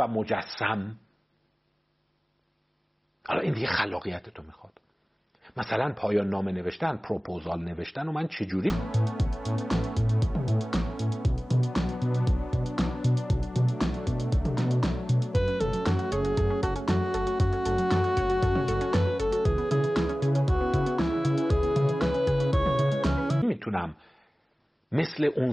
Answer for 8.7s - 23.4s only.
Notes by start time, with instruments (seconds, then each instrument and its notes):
Already playing: analog synth pad A3 B3 C#4
8.94 detuned saw bass A2, closed hi-hat
9.07 closed hi-hat
9.20 detuned saw bass A1, kick, closed hi-hat
9.32 closed hi-hat
9.45 detuned saw bass A2, closed hi-hat
9.58 closed hi-hat
9.71 detuned saw bass A1, snare, closed hi-hat
9.84 closed hi-hat
9.97 detuned saw bass A2, kick, closed hi-hat
10.09 closed hi-hat
10.22 detuned saw bass A1, kick, closed hi-hat
10.35 mid tom
10.48 detuned saw bass A2, closed hi-hat
10.61 closed hi-hat
10.73 detuned saw bass A1, snare, closed hi-hat
10.99 detuned saw bass A2, closed hi-hat
11.12 closed hi-hat
11.25 detuned saw bass B1, analog synth pad F#3 B3 D4, kick, closed hi-hat
11.38 closed hi-hat
11.50 detuned saw bass B2, closed hi-hat, mid tom
11.63 closed hi-hat
11.76 detuned saw bass B1, snare, closed hi-hat
11.89 closed hi-hat
12.02 detuned saw bass B2, closed hi-hat
12.15 closed hi-hat
12.27 detuned saw bass B1, kick, closed hi-hat
12.53 detuned saw bass B2, kick, closed hi-hat
12.66 closed hi-hat
12.79 detuned saw bass B1, snare, closed hi-hat
13.04 detuned saw bass B2, closed hi-hat
13.17 closed hi-hat
13.30 detuned saw bass B1, analog synth pad A3, kick, closed hi-hat
13.43 closed hi-hat
13.56 detuned saw bass B2, closed hi-hat, mid tom
13.68 closed hi-hat
13.81 detuned saw bass B1, snare, closed hi-hat
13.94 closed hi-hat
14.07 detuned saw bass B2, kick, closed hi-hat
14.20 closed hi-hat
14.32 detuned saw bass B1, kick, closed hi-hat
14.45 closed hi-hat, mid tom
14.58 detuned saw bass B2, snare, closed hi-hat
14.71 closed hi-hat
14.84 detuned saw bass B1, snare, closed hi-hat
15.09 detuned saw bass B2, closed hi-hat
15.22 closed hi-hat
15.35 detuned saw bass F#2, synth arpeggio sound F#3, analog synth pad A3 C#4, alto saxophone B4, kick, closed hi-hat
15.48 synth arpeggio sound C#4, closed hi-hat
15.61 detuned saw bass F#1, alto saxophone A4, synth arpeggio sound A4, closed hi-hat, mid tom
15.73 synth arpeggio sound F#3, closed hi-hat
15.86 detuned saw bass F#2, alto saxophone F#4, synth arpeggio sound A4, snare, closed hi-hat
15.99 synth arpeggio sound F#4, closed hi-hat
16.12 detuned saw bass F#1, alto saxophone G#4, synth arpeggio sound C#5, closed hi-hat
16.25 synth arpeggio sound F#4, closed hi-hat
16.37 detuned saw bass F#2, synth arpeggio sound A4, kick, closed hi-hat
16.50 synth arpeggio sound C#4
16.63 detuned saw bass F#1, alto saxophone F#4, synth arpeggio sound A4, kick, closed hi-hat
16.76 synth arpeggio sound C#4, closed hi-hat
16.89 detuned saw bass F#2, alto saxophone F#4, synth arpeggio sound A4, snare, closed hi-hat
17.02 synth arpeggio sound F#3
17.14 detuned saw bass F#1, synth arpeggio sound A4, closed hi-hat
17.27 synth arpeggio sound F#4, closed hi-hat
17.40 detuned saw bass F#2, synth arpeggio sound F#3, alto saxophone F#4, kick, closed hi-hat
17.53 synth arpeggio sound C#4, closed hi-hat
17.66 detuned saw bass F#1, synth arpeggio sound A4, closed hi-hat
17.79 synth arpeggio sound F#3, closed hi-hat
17.91 detuned saw bass F#2, synth arpeggio sound A4, snare, closed hi-hat
18.04 synth arpeggio sound F#4, closed hi-hat
18.17 detuned saw bass F#1, synth arpeggio sound C#5, kick, closed hi-hat
18.30 synth arpeggio sound F#4, closed hi-hat
18.43 detuned saw bass F#2, synth arpeggio sound A4, kick, closed hi-hat
18.56 synth arpeggio sound C#4, mid tom
18.68 detuned saw bass F#1, synth arpeggio sound A4, closed hi-hat
18.81 synth arpeggio sound C#4, closed hi-hat
18.94 detuned saw bass F#2, synth arpeggio sound A4, alto saxophone B4, snare, closed hi-hat
19.07 synth arpeggio sound F#3
19.20 detuned saw bass F#1, synth arpeggio sound A4, alto saxophone A4, closed hi-hat
19.32 synth arpeggio sound F#4, closed hi-hat
19.45 detuned saw bass C#2, analog synth pad C#3 E4 G#4 B4, synth arpeggio sound E3, alto saxophone G#4, kick, closed hi-hat
19.58 synth arpeggio sound B3, closed hi-hat
19.71 detuned saw bass C#3, synth arpeggio sound E4, alto saxophone G#4, closed hi-hat, mid tom
19.84 synth arpeggio sound E3, closed hi-hat
19.96 detuned saw bass C#2, synth arpeggio sound E4, snare, closed hi-hat
20.09 synth arpeggio sound C#4, closed hi-hat
20.22 detuned saw bass C#3, synth arpeggio sound G#4, closed hi-hat
20.35 synth arpeggio sound C#4, closed hi-hat
20.48 detuned saw bass C#2, synth arpeggio sound E4, alto saxophone F#4, kick, closed hi-hat
20.61 synth arpeggio sound B3
20.73 detuned saw bass C#3, synth arpeggio sound E4, kick, closed hi-hat
20.86 synth arpeggio sound B3, closed hi-hat
20.99 detuned saw bass C#2, alto saxophone E4, synth arpeggio sound E4, snare, closed hi-hat
21.12 synth arpeggio sound E3
21.25 detuned saw bass C#3, synth arpeggio sound E4, closed hi-hat
21.38 synth arpeggio sound C#4, closed hi-hat
21.50 detuned saw bass C#2, synth arpeggio sound E3, alto saxophone G#4, kick, closed hi-hat
21.63 synth arpeggio sound B3, closed hi-hat
21.76 detuned saw bass C#3, synth arpeggio sound E4, closed hi-hat, mid tom
21.89 synth arpeggio sound E3, closed hi-hat
22.02 detuned saw bass C#2, synth arpeggio sound E4, alto saxophone B4, snare, closed hi-hat
22.14 synth arpeggio sound C#4, closed hi-hat
22.27 detuned saw bass C#3, synth arpeggio sound G#4, kick, closed hi-hat
22.40 synth arpeggio sound C#4, closed hi-hat
22.53 detuned saw bass C#2, synth arpeggio sound E4, alto saxophone C#5, kick, closed hi-hat
22.66 synth arpeggio sound B3, mid tom
22.79 detuned saw bass C#3, synth arpeggio sound E4, closed hi-hat
22.91 synth arpeggio sound G#3, closed hi-hat
23.04 detuned saw bass C#2, synth arpeggio sound E3, alto saxophone C#4, snare, closed hi-hat
23.17 synth arpeggio sound B4
23.30 detuned saw bass C#3, synth arpeggio sound E3, alto saxophone E4, closed hi-hat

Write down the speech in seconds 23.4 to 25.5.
می‌تونم مثل اون